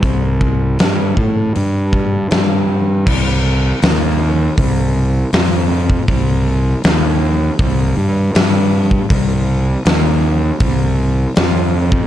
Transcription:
<<
  \new Staff \with { instrumentName = "Fingered electric bass" } { \clef bass \time 4/4 \key c \dorian \tempo 4 = 80 c,4 g,8 a,8 g,4 g,4 | c,4 ees,4 c,4 f,4 | c,4 ees,4 c,8 g,8 g,4 | c,4 ees,4 c,4 f,4 | }
  \new DrumStaff \with { instrumentName = "Drums" } \drummode { \time 4/4 <hho bd>8 bd8 <hho sn>8 bd8 hho8 bd8 <hho sn>4 | <cymc bd>4 <hho sn>4 <hho bd>4 <hho sn>8. bd16 | <hho bd>4 <hho sn>4 <hho bd>4 <hho sn>8. bd16 | <hho bd>4 <hho sn>4 <hho bd>4 <hho sn>8. bd16 | }
>>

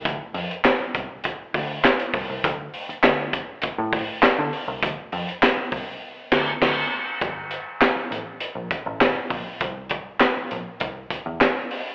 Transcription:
<<
  \new Staff \with { instrumentName = "Picked electric bass" } { \clef bass \time 4/4 \key d \minor \tempo 4 = 100 d,16 r16 f,16 r8. c,16 r8. d,8 r8 c,16 c,16 | d,8 r8 d,8 r8. a,8 r8 d16 r16 c,16 | d,16 r16 f,16 r8. c,16 r8. d,8 d,8 r8 | g,,8. r8. a,,16 r8 bes,,16 r16 a,,16 g,,16 r16 bes,,16 r16 |
c,8. r8. bes,,16 r16 c,8 r16 e,16 r4 | }
  \new DrumStaff \with { instrumentName = "Drums" } \drummode { \time 4/4 <hh bd>8 hho16 hh16 <hc hh sn>8 <hh bd>8 <hh bd>8 <hho bd>8 <hc hh sn>16 hh16 <hho bd>8 | <hh bd>8 hho16 hh16 <hc hh sn>8 <hh bd>8 <hh bd>8 <hho bd>8 <hc hh sn>8 hho8 | <hh bd>8 hho16 hh16 <hc hh sn>8 <hho bd>8 r8 <cymc bd sn>8 <cymc bd sn>4 | <hh bd>8 hh8 <hc hh sn>8 hh8 hh8 <hh bd>8 <hc hh sn>8 <hho bd>8 |
<hh bd>8 <hh bd>8 <hc hh sn>8 hh8 <hh bd>8 <hh bd>8 <hc hh sn>8 hho8 | }
>>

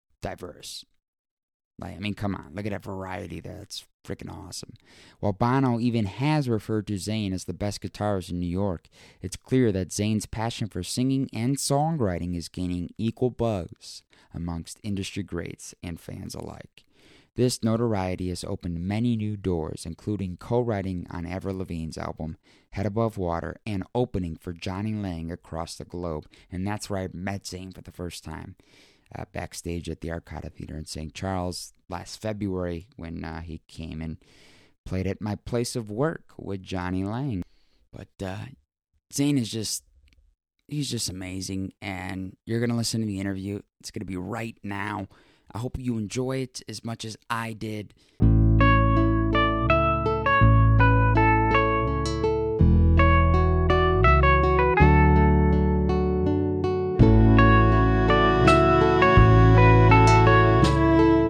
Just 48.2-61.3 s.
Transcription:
<<
  \new Staff \with { instrumentName = "Clean electric guitar" } { \time 3/4 \key a \major \tempo 4 = 82 r8 cis''4 d''8 e''8. cis''16~ | cis''8 b'8 a'8 cis''4 r8 | r8 cis''4 d''8 e''16 cis''8 b'16 | a'2~ a'8 r8 |
r8 cis''4 d''8 e''8. cis''16~ | cis''8 b'8 a'8 cis''4 r8 | }
  \new Staff \with { instrumentName = "Cello" } { \time 3/4 \key a \major r2. | r2. | r2. | r2. |
fis'2.~ | fis'2 e'4 | }
  \new Staff \with { instrumentName = "Nylon-string guitar" } { \time 3/4 \key a \major << { a8 cis'8 e'8 a'8 e'8 a'8 | r8 cis'8 e'8 a'8 cis'16 e'16 a'8 | r8 e'8 fis'8 fis'8 fis'8 fis'8 | <fis a d' fis'>8 a8 d'8 fis'8 d'8 fis'8 |
<e cis' e' a'>4 e'8 a'8 e'8 a'8 | r8 cis'8 cis'16 e'16 a'8 e'8 a'8 | } \\ { a,2. | a,2. | e2. | d2. |
a,2. | a,2. | } >> }
  \new Staff \with { instrumentName = "String section" } { \time 3/4 \key a \major r2. | r2. | r2. | r2. |
<cis a e'>2.~ | <cis a e'>2. | }
  \new Staff \with { instrumentName = "Fretless electric bass" } { \clef bass \time 3/4 \key a \major a,,2 cis,4 | a,,2 cis,4 | e,,2 cis,4 | d,2 fis,4 |
a,,2 cis,4 | a,,2 cis,4 | }
  \new DrumStaff \with { instrumentName = "Drums" } \drummode { \time 3/4 r4 r4 r4 | r4 r4 r4 | r4 r4 r4 | r4 r4 r4 |
bd4 cymr4 <cymr sn>8 cymr8 | <bd cymr>4 cymr4 <cymr sn>8 cymr8 | }
>>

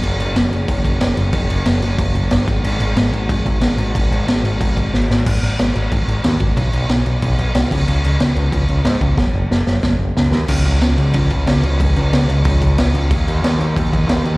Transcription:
<<
  \new Staff \with { instrumentName = "Picked electric bass" } { \clef bass \time 4/4 \key gis \minor \tempo 4 = 183 fis,,8 fis,,8 fis,,8 fis,,8 fis,,8 fis,,8 fis,,8 fis,,8 | fis,,8 fis,,8 fis,,8 fis,,8 fis,,4 g,,8 gis,,8 | gis,,8 gis,,8 gis,,8 gis,,8 gis,,8 gis,,8 gis,,8 gis,,8 | gis,,8 gis,,8 gis,,8 gis,,8 gis,,4 gis,,8 gis,,8 |
gis,,8 gis,,8 gis,,8 gis,,8 gis,,8 gis,,8 dis,8 gis,,8 | b,,8 b,,8 b,,8 b,,8 b,,8 b,,8 bis,,8 cis,8 | cis,8 cis,8 cis,8 cis,8 cis,8 cis,8 gis,8 cis,8 | fis,,8 fis,,8 fis,,8 fis,,8 fis,,8 fis,,8 cis,8 dis,8 |
cis,8 cis,8 cis,8 cis,8 cis,8 cis,8 cis,8 cis,8 | cis,8 cis,8 cis,8 cis,8 cis,4 cis,8 cis,8 | dis,8 dis,8 dis,8 dis,8 dis,8 dis,8 dis,8 dis,8 | }
  \new DrumStaff \with { instrumentName = "Drums" } \drummode { \time 4/4 cymc8 cymc8 <cymc sn>8 cymc8 <cymc bd>8 <cymc bd>8 <cymc sn>8 cymc8 | <cymc bd>8 cymc8 <cymc sn>8 cymc8 <cymc bd>8 <cymc bd>8 <cymc sn>8 <cymc bd>8 | cymc8 cymc8 <cymc sn>8 cymc8 <cymc bd>8 <cymc bd>8 <cymc sn>8 cymc8 | <cymc bd>8 cymc8 <cymc sn>8 cymc8 <cymc bd>8 <cymc bd>8 sn8 sn8 |
<cymc bd>8 cymc8 <cymc sn>8 cymc8 <cymc bd>8 cymc8 <cymc sn>8 <cymc bd>8 | <cymc bd>8 cymc8 <cymc sn>8 cymc8 <cymc bd>8 cymc8 <cymc sn>8 <cymc bd>8 | cymc8 cymc8 <cymc sn>8 cymc8 <cymc bd>8 cymc8 <cymc sn>8 <cymc bd>8 | <bd sn>4 sn8 sn8 <bd sn>4 sn8 sn8 |
<cymc bd>8 cymc8 <cymc sn>8 cymc8 <cymc bd>8 <cymc bd>8 <cymc sn>8 cymc8 | <cymc bd>8 cymc8 <cymc sn>8 cymc8 <cymc bd>8 <cymc bd>8 <cymc sn>8 cymc8 | <cymc bd>8 cymc8 <cymc sn>8 cymc8 <cymc bd>8 <cymc bd>8 <cymc sn>8 cymc8 | }
>>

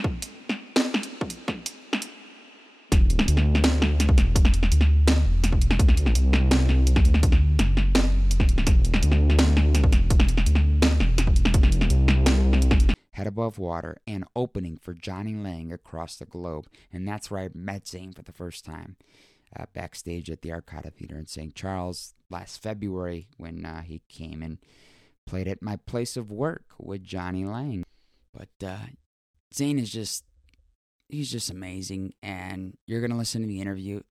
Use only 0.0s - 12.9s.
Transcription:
<<
  \new Staff \with { instrumentName = "Detuned saw bass" } { \clef bass \time 4/4 \key d \mixolydian \tempo 4 = 167 r1 | r1 | e,,4 d,4. d,4 e,,8~ | e,,4 d,4. e,,4. |
d,4 c,4. c,4 d,8~ | d,4 fis,,2. | e,,4 d,4. d,4 e,,8~ | e,,4 d,4. e,,4. |
f,,4 c,4. c,4 f,,8 | }
  \new DrumStaff \with { instrumentName = "Drums" } \drummode { \time 4/4 bd8 hh8 r16 sn8. sn8 sn16 hh16 r16 bd16 hh8 | <bd sn>8 hh8 r16 sn16 hh8 r4 r4 | <hh bd sn>8 hh16 sn16 hh16 sn8 sn16 <hh sn>8 sn8 <hh sn>16 bd16 <hh sn>8 | <hh bd>16 sn16 hh16 sn16 hh16 sn8. <hh sn>4 <hh sn>16 bd16 hh16 sn16 |
<hh bd>16 sn16 hh16 sn16 hh8 sn8 <hh sn>8 sn8 hh16 <bd sn>16 hh16 sn16 | <hh bd>16 sn8. <hh sn>8 sn8 <hh sn>4 hh16 <bd sn>16 hh16 sn16 | <hh bd sn>8 hh16 sn16 hh16 sn8 sn16 <hh sn>8 sn8 <hh sn>16 bd16 <hh sn>8 | <hh bd>16 sn16 hh16 sn16 hh16 sn8. <hh sn>8 sn8 <hh sn>16 bd16 hh16 sn16 |
<hh bd>16 sn16 hh16 sn16 hh8 sn8 <hh sn>8. sn16 hh16 <bd sn>16 hh16 sn16 | }
>>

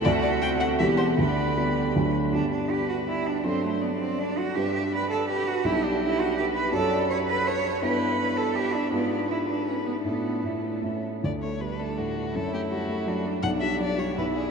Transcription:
<<
  \new Staff \with { instrumentName = "Violin" } { \time 3/4 \key g \major \tempo 4 = 162 d''8 d''8 g''8 fis''8 e''8 c''8 | d''2 r4 | r4 b'4 d''4 | c''4 d''2 |
e''4 d''4 b'4 | g'2 b'4 | \key d \major d''4 b'4 a'4 | g'4 b'4 e''4 |
d''4 b'2 | a'2~ a'8 r8 | d''8 cis''8 b'8 a'8 fis'4 | a'8 g'8 fis'4. r8 |
fis''8 e''8 d''8 cis''8 b'8 gis'8 | }
  \new Staff \with { instrumentName = "Cello" } { \time 3/4 \key g \major fis'2 g'4 | b'2~ b'8 r8 | d'8 d'8 g'8 fis'8 e'8 d'8 | c'8 a8 b8 c'8 d'8 fis'8 |
g'8 g'8 b'8 a'8 g'8 fis'8 | e'8 d'8 e'8 fis'8 g'8 b'8 | \key d \major a'4 cis''8 b'8 cis''4 | b'4. a'8 g'8 d'8 |
b8 b8 e'8 d'8 cis'8 b8 | b4 a4 r4 | r4 d'2 | e'2 d'4 |
d'2 e'4 | }
  \new Staff \with { instrumentName = "Grand piano" } { \time 3/4 \key g \major <d, d>4 <a c' fis'>4 <e,, e, g b g'>4 | <d, d>4 <g b g'>4 <d, d fis a a'>4 | <g, g b g'>2. | <g, fis d' a'>2. |
<g, g d' b'>2. | <b,, g d' d''>2. | \key d \major <fis, fis fis' d''>2. | <g, b e' b'>2. |
<gis, d' eis' b'>2. | <a, d' e' e''>4 <a, d' e' e''>4 <a, cis' e' e''>4 | d,8 a8 g8 a8 a,8 a8 | fis,8 a8 g8 a8 fis8 a8 |
b,,8 g8 fis8 g8 b,,8 <e' d''>8 | }
>>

